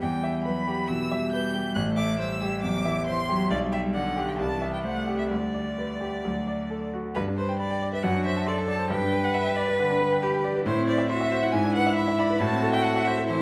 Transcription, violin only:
0, 0, Header, 1, 2, 480
1, 0, Start_track
1, 0, Key_signature, 1, "major"
1, 0, Tempo, 436047
1, 26, Time_signature, 4, 2, 24, 8
1, 4827, Tempo, 461894
1, 7707, Tempo, 436364
1, 14586, End_track
2, 0, Start_track
2, 0, Title_t, "Violin"
2, 0, Program_c, 0, 40
2, 8, Note_on_c, 0, 79, 109
2, 458, Note_off_c, 0, 79, 0
2, 481, Note_on_c, 0, 83, 109
2, 966, Note_on_c, 0, 88, 119
2, 983, Note_off_c, 0, 83, 0
2, 1445, Note_off_c, 0, 88, 0
2, 1452, Note_on_c, 0, 91, 117
2, 1921, Note_off_c, 0, 91, 0
2, 1925, Note_on_c, 0, 90, 121
2, 2013, Note_off_c, 0, 90, 0
2, 2163, Note_on_c, 0, 86, 115
2, 2405, Note_off_c, 0, 86, 0
2, 2413, Note_on_c, 0, 88, 114
2, 2878, Note_off_c, 0, 88, 0
2, 2885, Note_on_c, 0, 86, 115
2, 3362, Note_off_c, 0, 86, 0
2, 3369, Note_on_c, 0, 84, 127
2, 3845, Note_off_c, 0, 84, 0
2, 3854, Note_on_c, 0, 74, 121
2, 3942, Note_off_c, 0, 74, 0
2, 4098, Note_on_c, 0, 76, 103
2, 4186, Note_off_c, 0, 76, 0
2, 4334, Note_on_c, 0, 78, 108
2, 4717, Note_on_c, 0, 79, 90
2, 4734, Note_off_c, 0, 78, 0
2, 4816, Note_off_c, 0, 79, 0
2, 4823, Note_on_c, 0, 81, 102
2, 5171, Note_off_c, 0, 81, 0
2, 5185, Note_on_c, 0, 79, 90
2, 5282, Note_off_c, 0, 79, 0
2, 5288, Note_on_c, 0, 78, 103
2, 5645, Note_off_c, 0, 78, 0
2, 5660, Note_on_c, 0, 76, 90
2, 5762, Note_off_c, 0, 76, 0
2, 5768, Note_on_c, 0, 74, 98
2, 7435, Note_off_c, 0, 74, 0
2, 7697, Note_on_c, 0, 71, 107
2, 7784, Note_off_c, 0, 71, 0
2, 7942, Note_on_c, 0, 72, 103
2, 8178, Note_off_c, 0, 72, 0
2, 8185, Note_on_c, 0, 74, 106
2, 8544, Note_off_c, 0, 74, 0
2, 8561, Note_on_c, 0, 76, 99
2, 8664, Note_on_c, 0, 78, 107
2, 8681, Note_off_c, 0, 76, 0
2, 8908, Note_off_c, 0, 78, 0
2, 8915, Note_on_c, 0, 76, 112
2, 9152, Note_off_c, 0, 76, 0
2, 9158, Note_on_c, 0, 74, 105
2, 9246, Note_off_c, 0, 74, 0
2, 9400, Note_on_c, 0, 81, 101
2, 9622, Note_off_c, 0, 81, 0
2, 9628, Note_on_c, 0, 79, 115
2, 10001, Note_on_c, 0, 78, 116
2, 10017, Note_off_c, 0, 79, 0
2, 10109, Note_on_c, 0, 76, 116
2, 10125, Note_off_c, 0, 78, 0
2, 10344, Note_on_c, 0, 74, 109
2, 10361, Note_off_c, 0, 76, 0
2, 10585, Note_off_c, 0, 74, 0
2, 10592, Note_on_c, 0, 71, 114
2, 11297, Note_off_c, 0, 71, 0
2, 11558, Note_on_c, 0, 72, 117
2, 11781, Note_off_c, 0, 72, 0
2, 11792, Note_on_c, 0, 74, 111
2, 12029, Note_off_c, 0, 74, 0
2, 12042, Note_on_c, 0, 76, 117
2, 12405, Note_on_c, 0, 78, 112
2, 12422, Note_off_c, 0, 76, 0
2, 12510, Note_on_c, 0, 80, 127
2, 12527, Note_off_c, 0, 78, 0
2, 12751, Note_off_c, 0, 80, 0
2, 12758, Note_on_c, 0, 78, 126
2, 12984, Note_off_c, 0, 78, 0
2, 12991, Note_on_c, 0, 76, 119
2, 13241, Note_on_c, 0, 83, 114
2, 13257, Note_off_c, 0, 76, 0
2, 13466, Note_on_c, 0, 81, 127
2, 13482, Note_off_c, 0, 83, 0
2, 13826, Note_off_c, 0, 81, 0
2, 13832, Note_on_c, 0, 79, 124
2, 13941, Note_on_c, 0, 78, 122
2, 13958, Note_off_c, 0, 79, 0
2, 14183, Note_on_c, 0, 76, 124
2, 14200, Note_off_c, 0, 78, 0
2, 14422, Note_off_c, 0, 76, 0
2, 14428, Note_on_c, 0, 72, 120
2, 14586, Note_off_c, 0, 72, 0
2, 14586, End_track
0, 0, End_of_file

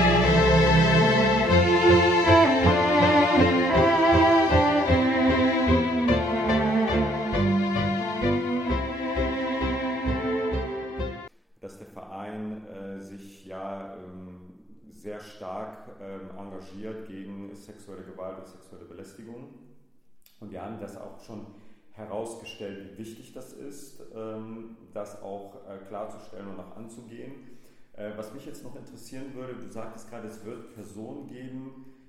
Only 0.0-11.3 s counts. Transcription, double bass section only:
0, 0, Header, 1, 2, 480
1, 0, Start_track
1, 0, Key_signature, 0, "major"
1, 0, Tempo, 782269
1, 390, Tempo, 853485
1, 869, Time_signature, 6, 3, 24, 8
1, 870, Tempo, 753769
1, 2790, Tempo, 801068
1, 4230, Tempo, 864553
1, 4710, Tempo, 921659
1, 6536, End_track
2, 0, Start_track
2, 0, Title_t, "Double bass section"
2, 0, Program_c, 0, 48
2, 0, Note_on_c, 0, 35, 65
2, 128, Note_off_c, 0, 35, 0
2, 145, Note_on_c, 0, 36, 68
2, 867, Note_on_c, 0, 41, 66
2, 870, Note_off_c, 0, 36, 0
2, 918, Note_off_c, 0, 41, 0
2, 1120, Note_on_c, 0, 41, 57
2, 1171, Note_off_c, 0, 41, 0
2, 1359, Note_on_c, 0, 41, 59
2, 1410, Note_off_c, 0, 41, 0
2, 1597, Note_on_c, 0, 41, 62
2, 1648, Note_off_c, 0, 41, 0
2, 1834, Note_on_c, 0, 41, 53
2, 1885, Note_off_c, 0, 41, 0
2, 2073, Note_on_c, 0, 41, 52
2, 2124, Note_off_c, 0, 41, 0
2, 2309, Note_on_c, 0, 40, 59
2, 2360, Note_off_c, 0, 40, 0
2, 2548, Note_on_c, 0, 40, 53
2, 2599, Note_off_c, 0, 40, 0
2, 2789, Note_on_c, 0, 40, 57
2, 2837, Note_off_c, 0, 40, 0
2, 3021, Note_on_c, 0, 40, 56
2, 3069, Note_off_c, 0, 40, 0
2, 3259, Note_on_c, 0, 40, 49
2, 3307, Note_off_c, 0, 40, 0
2, 3492, Note_on_c, 0, 40, 47
2, 3540, Note_off_c, 0, 40, 0
2, 3735, Note_on_c, 0, 38, 52
2, 3783, Note_off_c, 0, 38, 0
2, 3972, Note_on_c, 0, 38, 44
2, 4020, Note_off_c, 0, 38, 0
2, 4225, Note_on_c, 0, 38, 44
2, 4270, Note_off_c, 0, 38, 0
2, 4460, Note_on_c, 0, 31, 48
2, 4504, Note_off_c, 0, 31, 0
2, 4705, Note_on_c, 0, 31, 42
2, 4747, Note_off_c, 0, 31, 0
2, 4943, Note_on_c, 0, 31, 38
2, 4985, Note_off_c, 0, 31, 0
2, 5187, Note_on_c, 0, 36, 39
2, 5229, Note_off_c, 0, 36, 0
2, 5436, Note_on_c, 0, 36, 38
2, 5478, Note_off_c, 0, 36, 0
2, 5669, Note_on_c, 0, 36, 36
2, 5711, Note_off_c, 0, 36, 0
2, 5906, Note_on_c, 0, 36, 39
2, 5947, Note_off_c, 0, 36, 0
2, 6144, Note_on_c, 0, 36, 32
2, 6185, Note_off_c, 0, 36, 0
2, 6385, Note_on_c, 0, 36, 33
2, 6426, Note_off_c, 0, 36, 0
2, 6536, End_track
0, 0, End_of_file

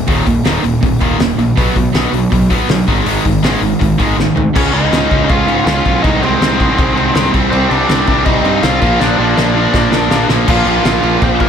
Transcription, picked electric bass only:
0, 0, Header, 1, 2, 480
1, 0, Start_track
1, 0, Tempo, 371287
1, 103, Time_signature, 4, 2, 24, 8
1, 14844, End_track
2, 0, Start_track
2, 0, Title_t, "Picked electric bass"
2, 0, Program_c, 0, 34
2, 107, Note_on_c, 0, 27, 99
2, 259, Note_off_c, 0, 27, 0
2, 344, Note_on_c, 0, 27, 89
2, 497, Note_off_c, 0, 27, 0
2, 580, Note_on_c, 0, 27, 79
2, 734, Note_off_c, 0, 27, 0
2, 826, Note_on_c, 0, 27, 93
2, 979, Note_off_c, 0, 27, 0
2, 1066, Note_on_c, 0, 27, 83
2, 1219, Note_off_c, 0, 27, 0
2, 1305, Note_on_c, 0, 27, 82
2, 1459, Note_off_c, 0, 27, 0
2, 1546, Note_on_c, 0, 27, 81
2, 1700, Note_off_c, 0, 27, 0
2, 1786, Note_on_c, 0, 34, 86
2, 1940, Note_off_c, 0, 34, 0
2, 2033, Note_on_c, 0, 35, 92
2, 2185, Note_off_c, 0, 35, 0
2, 2273, Note_on_c, 0, 35, 81
2, 2425, Note_off_c, 0, 35, 0
2, 2506, Note_on_c, 0, 35, 83
2, 2661, Note_off_c, 0, 35, 0
2, 2745, Note_on_c, 0, 35, 90
2, 2901, Note_off_c, 0, 35, 0
2, 3000, Note_on_c, 0, 35, 87
2, 3304, Note_off_c, 0, 35, 0
2, 3474, Note_on_c, 0, 35, 80
2, 3627, Note_off_c, 0, 35, 0
2, 3719, Note_on_c, 0, 32, 89
2, 3871, Note_off_c, 0, 32, 0
2, 3948, Note_on_c, 0, 32, 101
2, 4104, Note_off_c, 0, 32, 0
2, 4205, Note_on_c, 0, 32, 93
2, 4355, Note_off_c, 0, 32, 0
2, 4427, Note_on_c, 0, 32, 88
2, 4583, Note_off_c, 0, 32, 0
2, 4670, Note_on_c, 0, 32, 91
2, 4825, Note_off_c, 0, 32, 0
2, 4928, Note_on_c, 0, 32, 88
2, 5078, Note_off_c, 0, 32, 0
2, 5166, Note_on_c, 0, 32, 84
2, 5316, Note_off_c, 0, 32, 0
2, 5387, Note_on_c, 0, 32, 79
2, 5544, Note_off_c, 0, 32, 0
2, 5632, Note_on_c, 0, 38, 79
2, 5787, Note_off_c, 0, 38, 0
2, 5893, Note_on_c, 0, 37, 96
2, 6070, Note_off_c, 0, 37, 0
2, 6118, Note_on_c, 0, 37, 89
2, 6301, Note_off_c, 0, 37, 0
2, 6356, Note_on_c, 0, 37, 80
2, 6540, Note_off_c, 0, 37, 0
2, 6604, Note_on_c, 0, 37, 93
2, 6785, Note_off_c, 0, 37, 0
2, 6844, Note_on_c, 0, 37, 93
2, 7025, Note_off_c, 0, 37, 0
2, 7070, Note_on_c, 0, 44, 81
2, 7256, Note_off_c, 0, 44, 0
2, 7316, Note_on_c, 0, 37, 88
2, 7500, Note_off_c, 0, 37, 0
2, 7569, Note_on_c, 0, 35, 84
2, 7748, Note_off_c, 0, 35, 0
2, 7809, Note_on_c, 0, 36, 94
2, 7988, Note_off_c, 0, 36, 0
2, 8028, Note_on_c, 0, 36, 89
2, 8215, Note_off_c, 0, 36, 0
2, 8276, Note_on_c, 0, 36, 90
2, 8641, Note_off_c, 0, 36, 0
2, 8767, Note_on_c, 0, 36, 95
2, 8946, Note_off_c, 0, 36, 0
2, 9003, Note_on_c, 0, 36, 80
2, 9184, Note_off_c, 0, 36, 0
2, 9234, Note_on_c, 0, 36, 86
2, 9418, Note_off_c, 0, 36, 0
2, 9489, Note_on_c, 0, 36, 91
2, 9667, Note_off_c, 0, 36, 0
2, 9720, Note_on_c, 0, 36, 98
2, 9902, Note_off_c, 0, 36, 0
2, 9962, Note_on_c, 0, 36, 93
2, 10143, Note_off_c, 0, 36, 0
2, 10202, Note_on_c, 0, 36, 94
2, 10383, Note_off_c, 0, 36, 0
2, 10440, Note_on_c, 0, 36, 89
2, 10621, Note_off_c, 0, 36, 0
2, 10675, Note_on_c, 0, 36, 93
2, 10858, Note_off_c, 0, 36, 0
2, 10913, Note_on_c, 0, 43, 83
2, 11097, Note_off_c, 0, 43, 0
2, 11159, Note_on_c, 0, 36, 88
2, 11340, Note_off_c, 0, 36, 0
2, 11400, Note_on_c, 0, 34, 89
2, 11580, Note_off_c, 0, 34, 0
2, 11637, Note_on_c, 0, 34, 100
2, 11818, Note_off_c, 0, 34, 0
2, 11872, Note_on_c, 0, 34, 82
2, 12055, Note_off_c, 0, 34, 0
2, 12120, Note_on_c, 0, 34, 87
2, 12481, Note_off_c, 0, 34, 0
2, 12591, Note_on_c, 0, 34, 83
2, 12774, Note_off_c, 0, 34, 0
2, 12840, Note_on_c, 0, 34, 83
2, 13019, Note_off_c, 0, 34, 0
2, 13070, Note_on_c, 0, 34, 84
2, 13252, Note_off_c, 0, 34, 0
2, 13304, Note_on_c, 0, 34, 85
2, 13488, Note_off_c, 0, 34, 0
2, 13547, Note_on_c, 0, 34, 105
2, 13708, Note_off_c, 0, 34, 0
2, 13780, Note_on_c, 0, 34, 91
2, 13943, Note_off_c, 0, 34, 0
2, 14025, Note_on_c, 0, 34, 89
2, 14186, Note_off_c, 0, 34, 0
2, 14256, Note_on_c, 0, 34, 93
2, 14419, Note_off_c, 0, 34, 0
2, 14501, Note_on_c, 0, 34, 95
2, 14663, Note_off_c, 0, 34, 0
2, 14741, Note_on_c, 0, 34, 87
2, 14844, Note_off_c, 0, 34, 0
2, 14844, End_track
0, 0, End_of_file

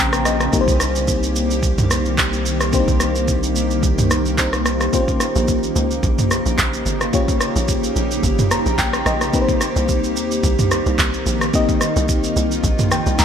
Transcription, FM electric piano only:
0, 0, Header, 1, 2, 480
1, 0, Start_track
1, 0, Tempo, 550459
1, 460, Time_signature, 4, 2, 24, 8
1, 11551, End_track
2, 0, Start_track
2, 0, Title_t, "FM electric piano"
2, 0, Program_c, 0, 5
2, 0, Control_c, 0, 64, 127
2, 0, Note_on_c, 0, 58, 76
2, 0, Note_on_c, 0, 60, 53
2, 0, Note_on_c, 0, 61, 71
2, 0, Note_on_c, 0, 65, 66
2, 0, Note_on_c, 0, 67, 69
2, 0, Note_on_c, 0, 72, 83
2, 0, Note_on_c, 0, 79, 73
2, 0, Note_on_c, 0, 82, 75
2, 206, Note_off_c, 0, 79, 0
2, 225, Note_on_c, 0, 75, 69
2, 423, Note_off_c, 0, 58, 0
2, 428, Note_off_c, 0, 65, 0
2, 430, Note_off_c, 0, 67, 0
2, 432, Note_off_c, 0, 72, 0
2, 446, Note_off_c, 0, 75, 0
2, 454, Note_off_c, 0, 61, 0
2, 456, Note_on_c, 0, 58, 75
2, 460, Note_off_c, 0, 60, 0
2, 460, Note_on_c, 0, 60, 68
2, 465, Note_on_c, 0, 63, 69
2, 469, Note_on_c, 0, 67, 68
2, 470, Control_c, 0, 64, 0
2, 472, Note_off_c, 0, 82, 0
2, 473, Note_on_c, 0, 70, 68
2, 529, Note_off_c, 0, 70, 0
2, 530, Note_on_c, 0, 72, 86
2, 645, Control_c, 0, 64, 127
2, 2343, Note_off_c, 0, 58, 0
2, 2345, Note_off_c, 0, 60, 0
2, 2348, Note_off_c, 0, 63, 0
2, 2350, Note_off_c, 0, 67, 0
2, 2376, Note_on_c, 0, 58, 74
2, 2380, Note_off_c, 0, 72, 0
2, 2380, Note_on_c, 0, 60, 68
2, 2384, Note_on_c, 0, 62, 54
2, 2389, Note_on_c, 0, 67, 70
2, 2393, Note_on_c, 0, 72, 83
2, 2441, Note_on_c, 0, 63, 68
2, 2445, Note_off_c, 0, 62, 0
2, 3789, Note_off_c, 0, 58, 0
2, 3792, Note_off_c, 0, 60, 0
2, 3796, Note_off_c, 0, 67, 0
2, 3798, Note_off_c, 0, 72, 0
2, 3814, Note_off_c, 0, 63, 0
2, 3820, Note_on_c, 0, 58, 59
2, 3823, Note_on_c, 0, 60, 52
2, 3825, Note_on_c, 0, 63, 51
2, 3826, Note_on_c, 0, 67, 52
2, 3829, Note_on_c, 0, 72, 63
2, 4285, Note_off_c, 0, 58, 0
2, 4290, Note_off_c, 0, 60, 0
2, 4296, Note_on_c, 0, 58, 78
2, 4298, Note_off_c, 0, 67, 0
2, 4300, Note_on_c, 0, 60, 55
2, 4302, Note_off_c, 0, 72, 0
2, 4303, Note_off_c, 0, 63, 0
2, 4304, Note_on_c, 0, 65, 68
2, 4309, Note_on_c, 0, 67, 69
2, 4313, Control_c, 0, 64, 0
2, 4313, Note_on_c, 0, 72, 85
2, 4357, Note_on_c, 0, 61, 68
2, 4363, Note_off_c, 0, 60, 0
2, 4441, Control_c, 0, 64, 127
2, 6183, Note_off_c, 0, 58, 0
2, 6187, Note_off_c, 0, 65, 0
2, 6190, Note_off_c, 0, 67, 0
2, 6192, Note_off_c, 0, 72, 0
2, 6210, Note_off_c, 0, 61, 0
2, 6215, Note_on_c, 0, 58, 76
2, 6220, Note_on_c, 0, 61, 69
2, 6224, Note_on_c, 0, 65, 71
2, 6229, Note_on_c, 0, 67, 70
2, 6233, Note_on_c, 0, 73, 84
2, 7425, Note_on_c, 0, 82, 69
2, 7646, Note_off_c, 0, 82, 0
2, 7665, Note_on_c, 0, 79, 76
2, 7886, Note_off_c, 0, 79, 0
2, 7905, Note_on_c, 0, 75, 68
2, 8103, Note_off_c, 0, 58, 0
2, 8105, Note_off_c, 0, 61, 0
2, 8107, Note_off_c, 0, 65, 0
2, 8110, Note_off_c, 0, 67, 0
2, 8112, Note_off_c, 0, 73, 0
2, 8126, Note_off_c, 0, 75, 0
2, 8137, Note_on_c, 0, 58, 79
2, 8142, Note_on_c, 0, 60, 71
2, 8146, Note_on_c, 0, 63, 70
2, 8150, Note_on_c, 0, 67, 69
2, 8153, Control_c, 0, 64, 0
2, 8155, Note_on_c, 0, 71, 67
2, 8210, Note_off_c, 0, 71, 0
2, 8211, Note_on_c, 0, 72, 80
2, 8317, Control_c, 0, 64, 127
2, 10024, Note_off_c, 0, 58, 0
2, 10026, Note_off_c, 0, 60, 0
2, 10028, Note_off_c, 0, 63, 0
2, 10030, Note_off_c, 0, 67, 0
2, 10058, Note_on_c, 0, 58, 77
2, 10061, Note_off_c, 0, 72, 0
2, 10061, Note_on_c, 0, 60, 70
2, 10066, Note_on_c, 0, 63, 73
2, 10071, Note_on_c, 0, 67, 71
2, 10075, Note_on_c, 0, 75, 88
2, 11265, Note_on_c, 0, 79, 71
2, 11486, Note_off_c, 0, 79, 0
2, 11506, Note_on_c, 0, 82, 77
2, 11551, Note_off_c, 0, 58, 0
2, 11551, Note_off_c, 0, 60, 0
2, 11551, Note_off_c, 0, 63, 0
2, 11551, Note_off_c, 0, 67, 0
2, 11551, Note_off_c, 0, 75, 0
2, 11551, Note_off_c, 0, 82, 0
2, 11551, End_track
0, 0, End_of_file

